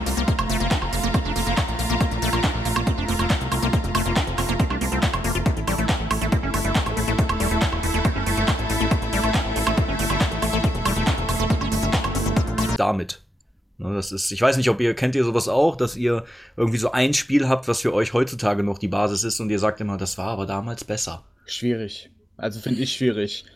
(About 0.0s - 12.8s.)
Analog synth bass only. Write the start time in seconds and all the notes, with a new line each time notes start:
0.06 C2
0.17 C2
0.39 F1
0.49 F1
0.60 F1
0.82 F1
0.93 F1
1.03 F1
1.25 F1
1.36 F1
1.47 F1
1.68 A#1
1.79 A#1
1.90 A#1
2.11 A#1
2.22 A#1
2.33 A#1
2.54 A#1
2.65 A#1
2.76 A#1
2.98 F1
3.08 F1
3.19 F1
3.41 C2
3.52 C2
3.62 C2
3.84 F1
3.95 F1
4.06 F1
4.27 F1
4.38 F1
4.49 F1
4.70 C2
4.81 C2
4.92 C2
5.13 F1
5.24 F1
5.35 F1
5.57 A1
5.67 A1
5.78 A1
6.00 A1
6.11 A1
6.21 A1
6.43 G1
6.54 G1
6.65 G1
6.86 A1
6.97 A1
7.08 A1
7.29 E1
7.40 E1
7.51 E1
7.72 E1
7.83 E1
7.94 E1
8.16 G1
8.26 G1
8.37 G1
8.59 A1
8.70 A1
8.80 A1
9.02 A1
9.13 A1
9.24 A1
9.45 A1
9.56 A1
9.67 A1
9.88 G1
9.99 G1
10.10 G1
10.31 A1
10.42 A1
10.53 A1
10.75 E1
10.85 E1
10.96 E1
11.18 E1
11.29 E1
11.39 E1
11.61 G1
11.72 G1
11.83 G1
12.04 G1
12.15 G1
12.26 G1
12.47 A#1
12.58 A#1
12.69 A#1